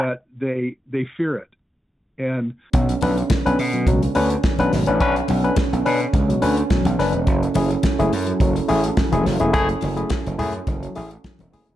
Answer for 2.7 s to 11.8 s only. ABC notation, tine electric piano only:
X:1
M:4/4
L:1/16
Q:1/4=106
K:Bdor
V:1 name="Tine electric piano"
[B,,F,] z [DB] z2 [CDB] z [B,,F,] [B,,F,] z [CDB] [DB] z [CDB] [B,,F,] [CDB] | [CDB] z [B,,F,] [CDB] z2 [CDB] z [DB] [B,,F,] [CDB] z [B,,F,] z [CDB] [DB] | F, z [EG] z2 [A,EG] z F, F, z [A,EG] [EG] z [A,EG] F, [A,EG] | [A,EG] z F, [A,EG] z2 [A,EG] z [EG] F, [A,EG] z F, z [A,EG] [EG] |]